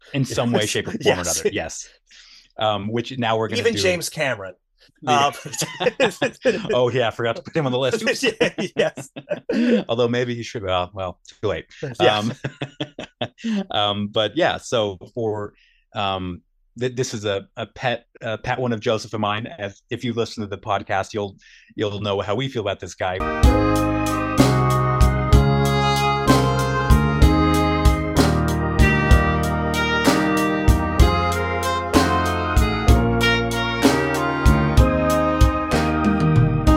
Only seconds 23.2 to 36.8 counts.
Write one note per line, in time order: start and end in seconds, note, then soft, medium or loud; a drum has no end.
23.20 23.41 G1 medium
23.20 23.46 D#3 medium
23.20 23.40 A#3 medium
23.20 23.46 A#3 medium
23.20 23.41 D#4 medium
23.20 23.43 D#4 medium
23.20 23.46 F#4 soft
23.20 23.43 G4 medium
23.20 23.46 G4 medium
23.20 23.43 A#4 medium
23.20 23.46 A#4 medium
23.20 25.30 D#5 medium
23.20 23.43 G5 medium
23.20 23.43 D#6 medium
23.42 24.34 G#1 medium
23.42 24.34 G#2 medium
23.42 24.10 C4 medium
23.42 24.35 C4 medium
23.42 24.11 D#4 medium
23.42 24.35 D#4 medium
23.42 24.11 G#4 medium
23.42 23.76 G#4 medium
23.42 23.51 B4 medium
23.42 24.38 C5 medium
23.42 24.37 D#6 medium
23.42 kick loud
23.42 closed hi-hat medium
23.52 24.15 C5 medium
23.76 24.06 G#4 medium
23.76 closed hi-hat medium
24.06 24.39 G4 medium
24.06 closed hi-hat medium
24.38 24.97 C2 medium
24.38 25.29 C3 medium
24.38 25.05 C4 medium
24.38 25.05 D#4 medium
24.38 25.30 D#4 medium
24.38 25.06 F#4 medium
24.38 27.19 G#4 medium
24.38 25.07 G#4 medium
24.38 25.32 F#5 medium
24.38 25.32 C6 medium
24.38 snare loud
24.38 closed hi-hat medium
24.70 closed hi-hat medium
25.01 25.30 C2 medium
25.01 kick medium
25.01 closed hi-hat medium
25.32 26.23 C#2 medium
25.32 26.24 C#3 medium
25.32 26.00 G#3 medium
25.32 26.00 C#4 medium
25.32 27.20 C#4 medium
25.32 26.24 C#4 medium
25.32 26.00 F4 medium
25.32 26.24 F4 medium
25.32 26.23 G#4 loud
25.32 26.01 G#4 medium
25.32 27.20 F5 medium
25.32 kick loud
25.32 closed hi-hat medium
25.65 closed hi-hat medium
25.96 closed hi-hat medium
26.25 26.86 C2 medium
26.25 26.94 G#3 medium
26.25 26.94 C#4 medium
26.25 26.95 F4 medium
26.25 27.18 F4 medium
26.25 27.18 G#4 medium
26.25 26.34 A4 medium
26.25 26.91 C5 loud
26.25 closed hi-hat medium
26.30 snare loud
26.35 26.98 A#4 medium
26.59 closed hi-hat medium
26.90 27.19 D2 medium
26.90 27.22 A#4 medium
26.90 kick medium
26.90 closed hi-hat medium
27.20 28.13 D#2 loud
27.20 28.13 D#3 soft
27.20 27.88 G#3 medium
27.20 27.89 C4 medium
27.20 28.13 C4 medium
27.20 27.89 D#4 medium
27.20 28.13 D#4 medium
27.20 28.15 G#4 medium
27.20 27.93 G#4 medium
27.20 27.90 G#4 medium
27.20 28.15 C5 medium
27.20 30.96 D#5 medium
27.20 28.15 C6 medium
27.20 kick loud
27.20 closed hi-hat medium
27.54 closed hi-hat medium
27.85 kick medium
27.85 closed hi-hat medium
28.15 28.75 D#2 medium
28.15 29.07 A#2 medium
28.15 28.83 G3 medium
28.15 28.83 A#3 medium
28.15 28.84 D#4 medium
28.15 28.24 F#4 medium
28.15 30.97 G4 medium
28.15 30.96 A#4 medium
28.15 30.97 A#5 medium
28.15 snare loud
28.15 closed hi-hat medium
28.25 28.88 G4 medium
28.48 closed hi-hat medium
28.79 29.08 D2 medium
28.79 29.71 A#3 medium
28.79 29.71 D#4 medium
28.79 29.39 G4 medium
28.79 kick medium
28.79 closed hi-hat medium
29.09 30.05 D#2 medium
29.09 29.77 G3 medium
29.09 29.78 A#3 medium
29.09 29.78 D#4 medium
29.09 29.79 A#4 medium
29.09 kick loud
29.09 closed hi-hat medium
29.43 29.73 A#4 medium
29.43 closed hi-hat medium
29.74 30.04 A#4 medium
29.74 closed hi-hat medium
30.05 30.64 C#2 medium
30.05 30.96 D#3 medium
30.05 30.72 G3 medium
30.05 30.72 A#3 medium
30.05 30.96 A#3 medium
30.05 30.73 D#4 medium
30.05 30.97 D#4 medium
30.05 30.68 G4 medium
30.05 30.73 A#4 medium
30.05 snare loud
30.05 clap loud
30.05 closed hi-hat medium
30.37 closed hi-hat medium
30.68 30.97 E2 medium
30.68 30.98 G4 medium
30.68 kick medium
30.68 closed hi-hat medium
30.98 31.90 F2 medium
30.98 31.66 G#3 medium
30.98 31.66 C4 medium
30.98 31.91 C4 medium
30.98 31.67 F4 medium
30.98 31.91 F4 medium
30.98 31.07 G4 medium
30.98 31.93 G#4 medium
30.98 31.32 G#4 loud
30.98 31.93 C5 medium
30.98 33.80 F5 medium
30.98 31.93 C6 medium
30.98 kick medium
30.98 closed hi-hat medium
31.07 31.70 G#4 medium
31.32 31.62 A#4 medium
31.32 closed hi-hat medium
31.63 31.78 C5 loud
31.63 closed hi-hat medium
31.93 32.53 F2 medium
31.93 32.61 A3 medium
31.93 32.88 A3 medium
31.93 32.85 D#4 medium
31.93 32.61 D#4 medium
31.93 32.62 F4 medium
31.93 32.62 F#4 medium
31.93 32.85 A4 medium
31.93 32.53 C5 medium
31.93 32.88 F#5 medium
31.93 32.88 D#6 medium
31.93 snare loud
31.93 clap loud
31.93 closed hi-hat medium
32.26 closed hi-hat medium
32.57 32.86 A1 medium
32.57 32.91 G#4 medium
32.57 kick medium
32.57 closed hi-hat medium
32.87 33.83 A#1 loud
32.87 33.79 A#2 medium
32.87 33.55 A#3 medium
32.87 33.55 C#4 medium
32.87 33.56 F4 medium
32.87 32.96 G#4 medium
32.87 34.76 A#4 medium
32.87 33.82 C#5 medium
32.87 33.81 C#6 medium
32.87 kick loud
32.87 closed hi-hat medium
32.96 33.59 A#4 medium
33.21 33.36 A#4 loud
33.21 closed hi-hat medium
33.51 33.82 A#4 medium
33.51 closed hi-hat medium
33.82 34.42 D#2 medium
33.82 34.74 C#3 medium
33.82 34.14 A#3 medium
33.82 34.50 C#4 medium
33.82 34.14 C#4 medium
33.82 34.50 D#4 medium
33.82 34.51 G4 medium
33.82 34.15 G4 medium
33.82 33.91 A4 medium
33.82 36.64 D#5 medium
33.82 34.77 G5 medium
33.82 34.76 C#6 medium
33.82 snare loud
33.82 clap loud
33.82 closed hi-hat medium
33.91 34.54 A#4 medium
34.14 34.74 A#3 medium
34.14 34.74 C#4 medium
34.14 34.78 F4 medium
34.14 closed hi-hat medium
34.46 34.75 D2 medium
34.46 kick medium
34.46 closed hi-hat medium
34.76 35.68 D#2 medium
34.76 35.68 D#3 medium
34.76 36.00 G#3 medium
34.76 35.44 C4 medium
34.76 36.00 C4 medium
34.76 35.45 D#4 medium
34.76 36.01 D#4 medium
34.76 35.45 G#4 medium
34.76 35.71 C5 medium
34.76 35.46 C5 medium
34.76 35.71 G#5 medium
34.76 36.65 D#6 medium
34.76 kick loud
34.76 closed hi-hat medium
35.10 closed hi-hat medium
35.41 kick medium
35.41 closed hi-hat medium
35.71 36.31 D#2 medium
35.71 36.63 D#3 medium
35.71 36.39 A#3 medium
35.71 36.39 D#4 medium
35.71 36.39 G4 medium
35.71 36.66 A#4 medium
35.71 36.40 A#4 medium
35.71 36.66 G5 medium
35.71 snare soft
35.71 clap medium
36.05 high tom medium
36.20 mid tom medium
36.36 36.65 G1 medium
36.36 mid tom medium
36.65 36.76 G#1 medium
36.65 36.76 G#2 soft
36.65 36.76 G#3 medium
36.65 36.76 C4 medium
36.65 36.76 D#4 soft
36.65 36.76 D#4 medium
36.65 36.76 G4 soft
36.65 36.76 G#4 medium
36.65 36.76 D#5 soft
36.65 36.76 G5 soft
36.65 36.76 C6 medium
36.65 kick medium
36.65 closed hi-hat medium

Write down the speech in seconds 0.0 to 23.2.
in some way, shape, or form Yes. or another. Yes. Um, which now we're going to Even do. James Cameron. Um, oh yeah, I forgot to put him on the list. Yes. Although maybe he should. Well, well, too late. Yeah. Um, um, but yeah, so for um, th- this is a, a pet uh, pet one of Joseph and mine. As if you listen to the podcast, you'll you'll know how we feel about this guy.